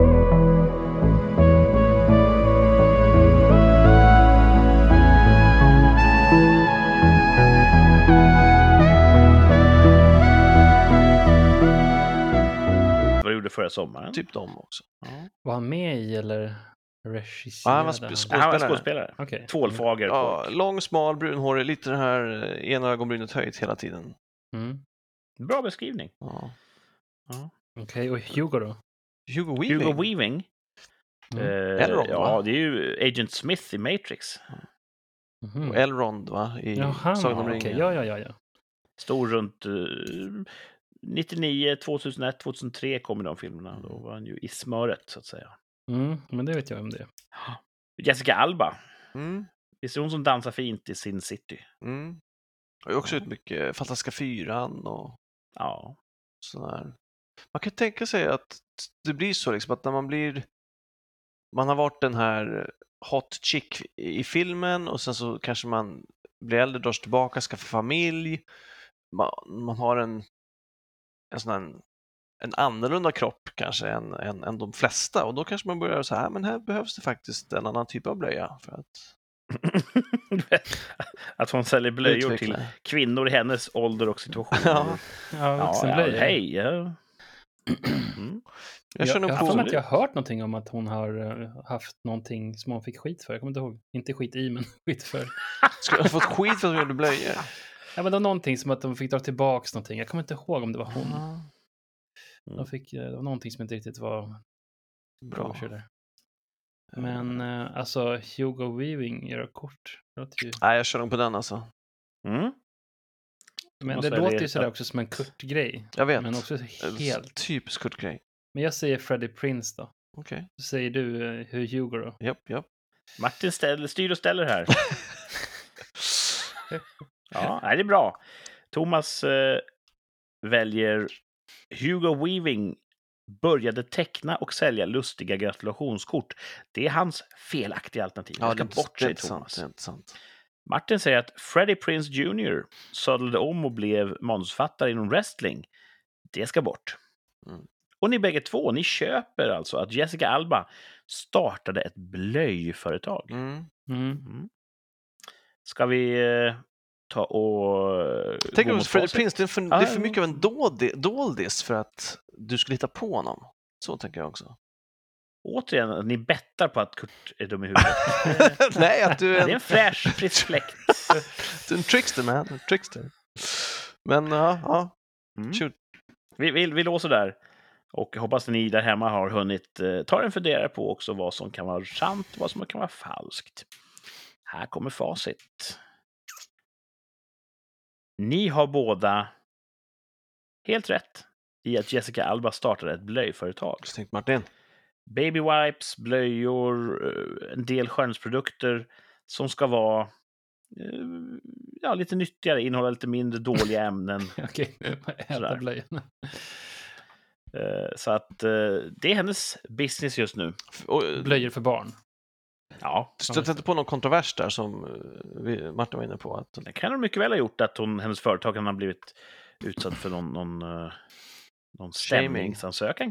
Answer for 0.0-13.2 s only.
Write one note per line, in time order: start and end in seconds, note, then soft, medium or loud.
0.00 0.99 E1 medium
0.00 0.22 E2 medium
0.00 1.02 B2 medium
0.00 12.32 E3 medium
0.00 12.32 G#3 medium
0.00 1.94 E4 medium
0.00 12.32 B4 medium
0.00 0.12 C#5 medium
0.11 0.67 B4 medium
0.32 0.65 E3 medium
1.02 1.18 A1 medium
1.02 6.63 A1 medium
1.02 6.67 A2 medium
1.38 1.63 E2 medium
1.38 1.71 C#5 medium
1.73 1.99 A1 medium
1.73 2.06 C#5 medium
2.08 2.42 A2 medium
2.08 2.46 D5 medium
2.44 3.52 C#5 loud
2.78 2.94 A1 medium
2.78 8.93 C#4 medium
3.14 3.40 E2 medium
3.49 3.75 A1 medium
3.49 3.87 E5 loud
3.84 4.18 A2 medium
3.84 4.56 F#5 loud
4.55 4.71 A1 medium
4.90 5.16 E2 medium
4.90 5.92 G#5 loud
5.25 5.51 A1 medium
5.61 5.87 C#3 medium
5.96 6.69 A5 loud
6.32 6.65 E3 medium
6.67 12.28 E1 medium
6.67 13.22 B2 medium
6.67 8.10 G#5 loud
7.02 7.18 E2 medium
7.15 13.22 E4 medium
7.37 7.63 B2 medium
7.73 7.99 E2 medium
8.08 8.42 E3 medium
8.08 8.79 F#5 loud
8.79 8.94 E2 medium
8.79 9.45 E5 loud
9.14 9.40 B2 medium
9.49 9.75 E2 medium
9.49 10.16 D5 loud
9.84 10.18 E3 medium
10.20 10.87 F#5 loud
10.55 10.71 E2 medium
10.90 11.16 B2 medium
10.90 11.28 E5 loud
11.26 11.52 E2 medium
11.26 11.63 D5 medium
11.61 11.95 E3 medium
11.61 12.32 F#5 loud
12.32 13.22 B1 medium
12.32 12.47 B1 medium
12.32 13.22 E5 loud
12.67 12.93 F#2 medium
12.67 13.22 A4 medium
12.74 13.22 F#3 medium
13.02 13.22 B1 medium